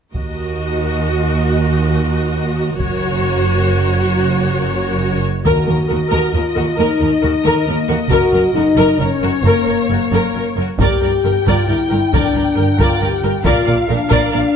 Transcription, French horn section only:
5.45 6.31 F#4 medium
6.34 6.79 F4 medium
6.78 7.65 D#4 medium
7.67 8.10 A#3 medium
8.10 8.54 F#4 medium
8.54 8.98 D#4 medium
8.99 9.44 C#4 medium
9.43 10.56 A#3 medium
10.80 11.43 G4 medium
11.47 11.69 F4 medium
11.67 12.12 E4 medium
12.12 12.79 D4 medium
12.79 13.01 F4 medium
13.02 13.46 G4 medium
13.46 13.89 F4 medium
13.89 14.31 D4 medium
14.33 14.55 D4 medium

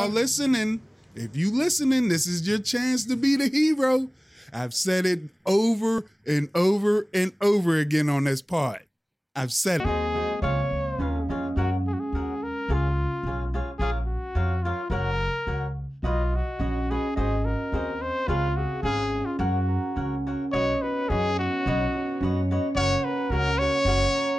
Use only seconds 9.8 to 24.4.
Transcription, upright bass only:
9.85 10.22 D#2 loud
10.42 10.61 C#2 medium
10.71 10.96 C#2 medium
10.98 11.26 D#2 medium
11.29 11.54 F2 medium
11.56 11.93 F#2 medium
12.12 12.49 D#2 medium
12.69 13.05 C#2 medium
13.23 13.59 B1 medium
13.79 14.15 A#1 medium
14.35 14.71 F2 medium
14.90 15.27 F#1 medium
15.47 15.84 C#2 medium
16.03 16.40 B1 medium
16.60 16.96 A#1 medium
17.17 17.54 G#1 medium
17.72 18.09 D#2 medium
18.28 18.64 C#2 medium
18.83 19.19 G#1 medium
19.39 19.76 F#2 medium
19.96 20.34 C#2 medium
20.53 20.73 B1 medium
21.10 21.46 F#2 medium
21.66 21.85 B1 medium
22.21 22.56 F#2 medium
22.75 22.94 F#1 medium
23.30 23.66 C#2 medium
23.85 24.04 F#1 medium

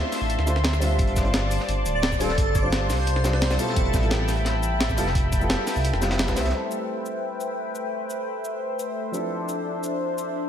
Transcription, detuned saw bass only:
0.21 0.37 A1 medium
0.39 0.98 D2 medium
0.99 1.59 G1 loud
1.68 1.84 G1 medium
1.86 2.36 D1 loud
2.38 2.91 G1 loud
2.90 3.58 C2 medium
3.76 3.92 F1 medium
3.94 4.97 A1 medium
4.98 5.57 F1 medium
5.76 5.92 C2 medium
5.93 6.38 F1 medium
6.37 6.45 C2 medium
6.45 6.53 C2 loud

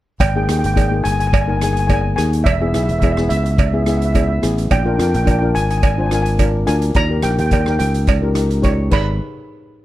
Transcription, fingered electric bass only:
0.20 0.47 G#1 medium
0.49 0.63 D#2 medium
0.65 1.02 G#1 medium
1.06 2.14 G1 medium
2.18 2.44 D#2 medium
2.46 2.72 E1 medium
2.74 2.88 B1 medium
2.89 3.27 E1 medium
3.31 4.39 C#2 medium
4.43 4.69 A1 medium
4.71 4.97 A#1 loud
4.99 5.13 F2 medium
5.15 5.52 A#1 medium
5.56 6.64 G#1 medium
6.68 6.94 D2 medium
6.95 7.22 D#2 medium
7.24 7.38 A#1 medium
7.39 7.77 D#2 medium
7.80 8.89 C#2 medium
8.92 9.19 G#1 medium

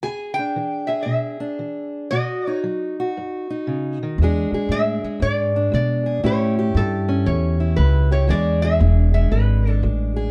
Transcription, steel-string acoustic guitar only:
0.03 0.52 E2 medium
0.03 0.87 G#4 medium
0.39 1.39 D4 soft
0.56 1.04 E3 medium
0.88 2.08 G#4 medium
1.06 1.55 B2 medium
1.40 2.08 D4 medium
1.59 2.08 E3 soft
2.12 2.60 B2 medium
2.12 2.98 F#4 medium
2.47 3.49 D#4 medium
2.64 3.12 F#3 medium
3.00 4.17 F#4 medium
3.17 3.64 F#2 medium
3.50 4.17 D#4 medium
3.67 4.01 C#3 medium
4.03 4.19 D#3 medium
4.22 4.68 E2 medium
4.22 5.03 G#3 medium
4.22 5.55 D4 medium
4.22 4.53 G#4 medium
4.54 6.05 G#4 medium
4.71 5.18 E2 medium
5.04 6.23 G#3 medium
5.20 5.69 E2 medium
5.56 6.22 D4 medium
5.72 6.20 E2 medium
6.06 6.22 G#4 medium
6.23 6.72 A2 medium
6.23 7.07 C#4 medium
6.23 7.60 E4 medium
6.23 6.57 G4 medium
6.59 8.10 G4 medium
6.76 7.24 A2 medium
7.08 8.27 C#4 medium
7.27 7.75 A2 medium
7.60 8.29 E4 medium
7.76 8.25 A2 medium
8.11 8.27 G4 medium
8.27 8.76 E2 medium
8.27 9.14 G#3 medium
8.27 9.66 D4 medium
8.27 8.64 G#4 medium
8.65 10.15 G#4 medium
8.79 9.28 E2 medium
9.14 10.31 G#3 medium
9.32 9.80 E2 medium
9.67 10.31 D4 medium
9.83 10.31 E2 medium
10.16 10.31 G#4 medium

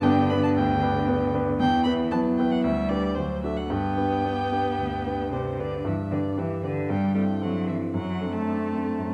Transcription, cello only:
0.00 1.56 D3 medium
1.58 2.13 E3 medium
2.12 2.65 F#3 medium
2.64 3.16 G3 medium
3.17 3.69 F#3 medium
3.71 5.29 B3 medium
5.31 5.60 C3 soft
5.59 5.85 D3 soft
5.85 5.93 E3 medium
6.11 6.19 D3 medium
6.37 6.63 E3 medium
6.64 6.91 D3 medium
6.89 7.13 G3 medium
7.14 7.22 G3 medium
7.42 7.69 F#3 medium
7.68 7.94 E3 medium
7.94 8.31 F#3 medium
8.32 9.13 A3 medium

